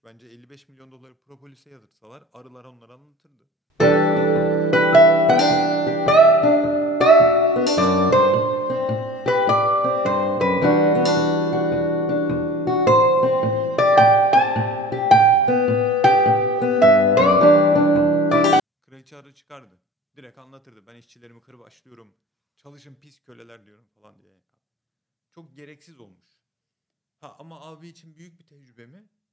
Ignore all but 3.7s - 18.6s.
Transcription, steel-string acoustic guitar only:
3.80 E2 E3 G3 D4 G4
4.16 D4
4.36 E2
4.74 G4
4.93 E2
5.28 B3
5.39 D4
5.50 E2
5.87 G4
6.06 E2
6.43 D4
6.64 E2
7.00 F#4
7.20 E2
7.56 B3
7.66 D4
7.77 F#2
8.12 G2
8.33 A2
8.70 C4
8.89 A2
9.26 G4
9.47 A2
9.84 C4
10.05 G2
10.40 F#2
10.61 E2 E3 G3 D4 F#4
10.95 B3
11.05 D4
11.16 E2
11.53 F#4
11.72 E2
12.09 D4
12.29 E2
12.67 F#4
12.87 A2
13.23 C4
13.43 A2
13.78 G4
13.99 A2
14.35 C4
14.56 A2
14.92 G4
15.12 A2
15.48 B3
15.68 A2
16.05 G4
16.26 A2
16.62 B3
16.82 G2
17.19 F#2
17.40 E2 E3 G3 D4 G4
17.76 D4
17.96 E2
18.33 E4
18.44 G4
18.55 E2

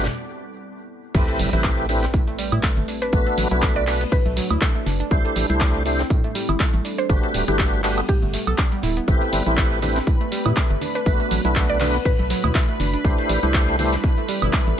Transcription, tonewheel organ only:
1.15 A3 C4 E4 G4 B4
1.53 A3 C4 E4 G4 B4
1.89 A3 C4 E4 G4 B4
3.13 A3 B3 D4 F#4 B4
3.51 A3 B3 D4 F#4 B4
3.87 A3 B3 D4 F#4 B4
5.11 A3 D4 E4 G4 C5
5.50 A3 D4 E4 G4 C5
5.86 A3 D4 E4 G4 C5
7.10 A3 D4 F#4 G4 B4
7.48 A3 D4 F#4 G4 B4
7.84 A3 D4 F#4 G4 B4
9.08 A3 C4 E4 G4 B4
9.46 A3 C4 E4 G4 B4
9.82 A3 C4 E4 G4 B4
11.06 A3 B3 D4 F#4 B4
11.45 A3 B3 D4 F#4 B4
11.81 A3 B3 D4 F#4 B4
13.05 A3 D4 E4 G4 C5
13.43 A3 D4 E4 G4 C5
13.79 A3 D4 E4 G4 C5

